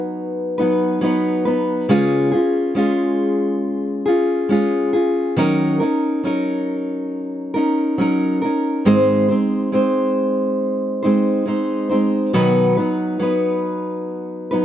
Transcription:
steel-string acoustic guitar
Already playing: F#3 B3 D#4 B4
0.58 F#3 B3 D#4 B4
1.01 F#3 B3 D#4 B4
1.45 F#3 B3 D#4 B4
1.89 C#3 G#3 C#4 F4 G#4
2.32 C#4 F4 G#4
2.75 G#3 C#4 F4 G#4
4.06 C#4 F4 G#4
4.49 G#3 C#4 F4 G#4
4.93 C#4 F4 G#4
5.37 D#3 F#3 C#4 D#4 A#4
5.80 C#4 D#4 A#4
6.23 F#3 C#4 D#4 A#4
7.54 C#4 D#4 A#4
7.98 F#3 C#4 D#4 A#4
8.42 C#4 D#4 A#4
8.85 G#2 D#3 G#3 C4 D#4 C5
9.28 G#3 C4 D#4 C5
9.72 G#3 C4 D#4 C5
11.03 G#3 C4 D#4 C5
11.46 G#3 C4 D#4 C5
11.89 G#3 C4 D#4 C5
12.33 B2 D#3 F#3 B3 D#4 B4
12.77 F#3 B3 D#4 B4
13.20 F#3 B3 D#4 B4
14.51 F#3 B3 D#4 B4

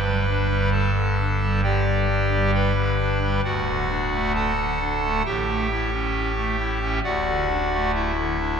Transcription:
pipe organ
Already playing: G1 G2 B4 G5 B5
0.04 G3
0.27 D4
0.49 G3
0.72 A4 A5
0.95 D3
1.19 D4
1.41 G3
1.63 D3 G4 D5 G5
1.86 G3
2.10 D4
2.32 G3
2.54 B4 G5 B5
2.77 D3
2.99 D4
3.21 G3
3.44 D1 D2 F#4 D5 F#5
3.67 D3
3.89 D4
4.13 A3
4.35 A4 F#5 A5
4.58 D3
4.80 D4
5.03 A3
5.25 A1 A2 G4 E5 G5
5.48 A3
5.71 E4
5.92 C#4
6.37 A3
6.59 E4
6.82 C#4
7.03 D1 D2 F#4 D5 F#5
7.26 D3
7.49 D4
7.71 A3
7.94 E4 E5
8.17 D3
8.39 D4

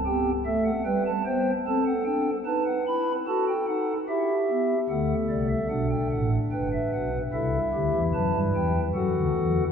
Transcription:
pipe organ
0.06 B3 G4 G5
0.46 A3 A4 E5
0.65 F#5
0.85 G3 B4 G5
1.06 A5
1.26 B3 C5 G5
1.67 C4 A4 A5
1.86 F#5
2.05 D4 G5
2.45 D#4 B4 A5
2.66 F#5
2.87 E4 B5
3.27 F#4 A4 A5
3.49 G5
3.68 D#4 F#5
4.09 E4 G4 E5
4.50 B3
4.89 D2 D3 A3 A4 F#5
5.29 C2 C3 D5
5.49 E5
5.69 B1 B2 D4 F#5
5.91 G5
6.11 A1 A2 F#5
6.52 G1 G2 B4 G5
6.73 E5
6.93 B1 B2 F#5
7.33 C2 C3 E4 A4 E5
7.74 D2 D3 G4
7.94 E2 E3
8.14 F#2 F#3 B4 A5
8.34 G2 G3
8.55 E2 E3 G5
8.94 F#2 F#3 F#4 A4 F#5
9.15 D2 D3
9.36 E2 E3

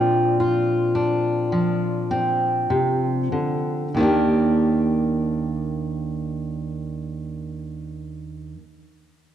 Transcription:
steel-string acoustic guitar
Already playing: A#2 F3 C4 D4 F4
0.40 F4
0.95 D4
1.52 F3
2.11 C4
2.70 C3
3.32 D3
3.94 D#2 D#3 A#3
4.00 D4 G4

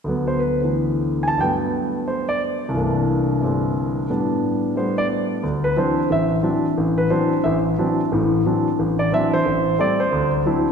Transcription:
grand piano
0.04 D2 D3 F#3
0.09 B3
0.28 C5
0.39 B4
0.61 D3 E3 A3
1.23 G#5
1.28 A5
1.38 G2 F#3 A3 G5
1.42 B3
2.08 C5
2.29 D5
2.69 C2 G2
2.74 E3 A3 A#3
2.80 D4
3.41 G2 D3 G3 A3 C4
4.09 A2 G3 B3 D4
4.75 G3 A3 B3 C5
4.98 D5
5.43 D2
5.64 B4
5.76 E3 F#3 C4 D4 C5
6.10 A1 E5
6.43 E3 F#3 C4 D4
6.77 A1
6.98 B4
7.10 E3 F#3 C4 D4 C5
7.44 A1 E5
7.79 E3 F#3 C4 D4
8.12 A1 A2
8.45 E3 F#3 C4 D4
8.79 A1
8.99 D5
9.12 E3 F#3 C4 D4 E5
9.33 C5
9.46 A1
9.79 G3 A3 C4 D5
10.00 C5
10.12 D2
10.46 F#3 C4 D4 E4

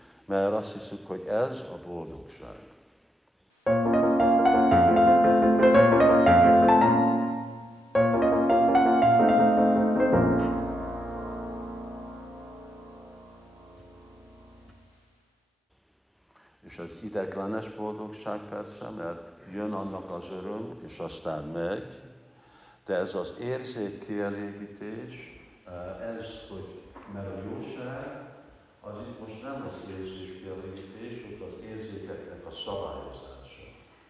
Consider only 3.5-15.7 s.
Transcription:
grand piano
3.66 A#2 C#5
3.85 A#3 C#4 F4
3.93 D#5
4.03 A#3 C#4 F4
4.20 A#3 C#4 F4 F5
4.39 A#3 C#4 F4
4.45 F#5
4.53 A#3 C#4 F4
4.71 F2 F5
4.87 A3 C4 F4
4.96 F5
5.06 A3 C4 F4
5.24 A3 C4 F4
5.42 A3 C4 F4
5.59 A3 C4 F4
5.63 C5
5.74 A#2 C#5
5.92 A#3 C#4 F4
6.00 D#5
6.09 A#3 C#4 F4
6.26 F2 F5
6.44 A3 C4 F4
6.62 A3 C4 F4
6.68 A5
6.81 A#2 C#4 F4 A#5
7.95 A#2 C#5
8.13 A#3 C#4 F4
8.22 D#5
8.32 A#3 C#4 F4
8.50 A#3 C#4 F4 F5
8.68 A#3 C#4 F4
8.75 F#5
8.85 A#3 C#4 F4
9.02 A#2 F5
9.19 A3 C4 D#4
9.29 F5
9.38 A3 C4 D#4
9.57 A3 C4 D#4
9.75 A3 C4 D#4
9.95 A3 C4 D#4
10.00 C5
10.12 A#1 F2 F3 A#3 C#4 F4 A#4

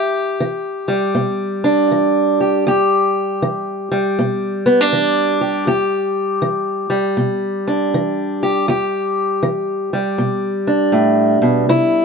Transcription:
steel-string acoustic guitar
Already playing: E2 G4
0.40 E3
0.88 G3
1.15 B2
1.64 D4
1.91 E3
2.41 G4
2.67 E2 G4
3.42 E3
3.92 G3
4.19 B2
4.66 B3
4.81 D4
4.93 E3
5.41 G4
5.67 E2 G4
6.42 E3
6.90 G3
7.17 B2
7.67 D4
7.94 E3
8.43 G4
8.68 E2 G4
9.43 E3
9.93 G3
10.18 B2
10.67 D4
10.92 A2
11.42 B2
11.69 C3 E4

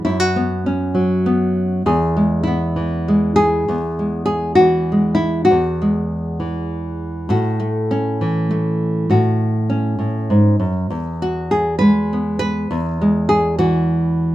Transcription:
nylon-string guitar
Already playing: B3
0.05 F#2 E4
0.20 F#4
0.36 B3
0.66 C#4
0.95 F#3
1.26 B3
1.86 E2 G#4
2.17 G#3
2.43 B3 E4
2.76 E3
3.08 G#3
3.36 G#4
3.68 E2 B3
3.99 G#3
4.26 G#4
4.55 F#4
4.60 E3
4.92 G#3
5.15 E4
5.45 F#4
5.51 E2
5.82 G#3
6.40 E3
7.29 A2 F#4
7.60 A3
7.91 C#4
8.21 E3
8.51 A3
9.10 A2 F#4
9.70 C#4
9.99 A2
10.30 G#2
10.60 F#2
10.90 E2
11.22 F#4
11.51 G#4
11.79 G#3 B4
12.13 B3
12.39 B4
12.71 E2
13.01 G#3
13.29 G#4
13.59 E3 F#4

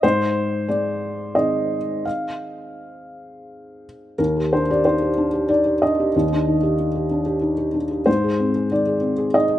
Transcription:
felt piano
0.03 G#2 C5
0.69 G#3 D5
1.35 D#3 C4 G#4 D#5
2.05 F5
4.18 D#2 A#4
4.36 G4
4.53 D4 C5
4.70 G4 D5
4.85 D#3 C5
5.02 G4
5.17 D4
5.33 G4
5.49 D#4 D5
5.66 G4
5.82 D4 D#5
6.00 G4
6.16 D#2
6.33 D4
6.48 D#3
6.63 G4
6.79 D#3
6.95 G4
7.11 D4
7.26 G4
7.41 D#4
7.58 G4
7.74 D4
7.91 G4
8.06 G#2 C5
8.24 G#4
8.40 C4
8.55 G#4
8.71 D#3 D5
8.87 G#4
9.01 C4
9.18 G#4
9.34 D#4 D#5
9.49 G#4

